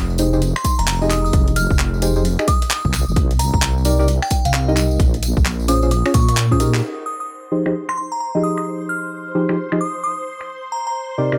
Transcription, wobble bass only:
Already playing: F1
0.79 F1
1.33 F1
1.71 F1
2.85 C2
3.08 G1
3.16 C2
3.54 C2
4.45 C2
5.00 A#1
5.37 A#1
6.14 A#2

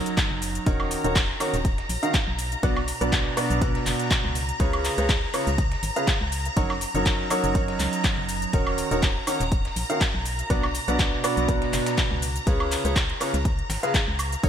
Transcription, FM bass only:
0.31 F#1
0.66 D#1
1.04 D#1
1.54 D#1
1.89 A#1
2.27 B1
2.63 B1
3.01 B1
3.50 B1
3.86 F#1
4.24 C#2
4.60 C#2
4.98 C#2
5.47 C#2
5.83 G#1
6.21 C#2
6.57 F#1
6.95 F#1
7.44 F#1
7.80 C#2
8.18 F#1
8.53 D#1
8.91 D#1
9.40 D#1
9.76 A#1
10.14 B1
10.50 B1
10.88 B1
11.37 B1
11.73 F#1
12.11 C#2
12.47 C#2
12.85 C#2
13.34 C#2
13.70 G#1
14.08 C#2
14.43 F#1

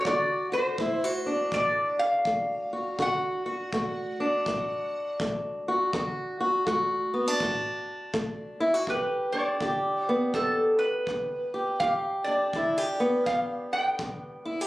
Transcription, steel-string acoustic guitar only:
Already playing: D4
0.07 D3 F#4
0.52 F#4
0.79 A3 E4
1.04 F#4
1.26 D4
1.54 A2
2.27 A3
2.73 F#4
2.99 D3 F#4
3.46 F#4
3.74 A3 F#4
4.20 D4
4.48 A2
5.21 A3
5.68 F#4
5.94 D3 F#4
6.40 F#4
6.66 A3 F#4
7.14 B3
7.28 D4
7.42 A2
8.14 A3
8.60 E4
8.74 F#4
8.88 G2 G4
9.33 D4
9.61 D3 G4
10.09 B3
10.35 G2
11.09 D3
11.54 G4
11.82 G2 G4
12.28 D4
12.56 D3 E4
12.78 G4
13.00 B3
13.27 G2
13.99 D3
14.45 E4
14.61 G4

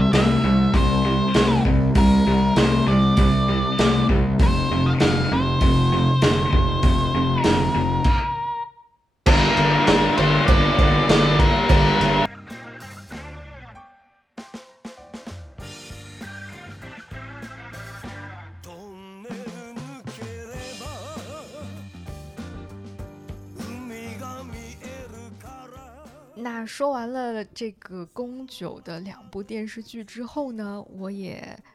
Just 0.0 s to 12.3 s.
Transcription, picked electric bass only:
0.13 C2
0.44 C2
0.74 C2
1.35 C2
1.65 C2
1.96 C2
2.27 C2
2.56 C2
2.87 C2
3.17 C2
3.79 C2
4.09 C2
4.39 F1
4.71 F1
5.02 F1
5.32 F1
5.62 F1
6.23 F1
6.53 F1
6.83 F1
7.14 F1
7.45 F1
7.76 F1
9.27 G1
9.58 G1
9.88 G1
10.19 G1
10.49 G1
10.78 G1
11.09 G1
11.70 G1
12.00 G1

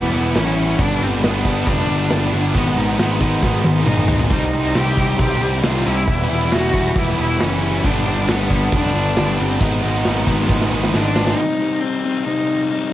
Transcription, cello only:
Already playing: B3
0.37 C#4
0.81 D4
1.03 C4
1.16 G#3
1.25 B3
1.69 D4
2.55 B3
2.99 B3
3.21 B3
3.86 D#4
4.33 D#4
4.77 G4
5.21 G4
5.66 F4
5.87 E4
6.32 E4
6.52 F#4
6.98 E4
7.19 E4
7.41 C#4
7.85 D4
8.30 B3
8.75 D4
9.40 C4
9.61 B3
10.93 D4
11.36 D#4
11.80 C4
12.25 D#4

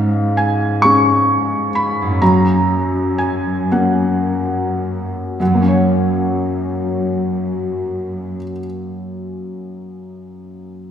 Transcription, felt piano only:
Already playing: G#2 F5
0.37 G#5
0.82 G#3 C#4 C#6
1.75 B5
2.22 F#2 A#5
3.18 G#5
3.72 A#3 C#4 F#5
5.40 F#2 F#5
5.47 F#3
5.54 A#3
5.62 C#4
5.68 C#5

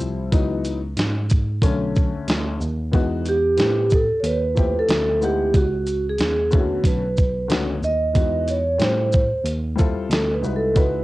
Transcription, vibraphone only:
3.29 G4
3.94 A4
4.20 C#5
4.26 B4
4.79 A4
5.24 G4
5.57 F#4
6.09 G#4
6.54 F#4
6.86 B4
7.84 D#5
8.50 C#5
8.83 C5
10.12 A4
10.34 B4
10.56 A4
10.78 B4

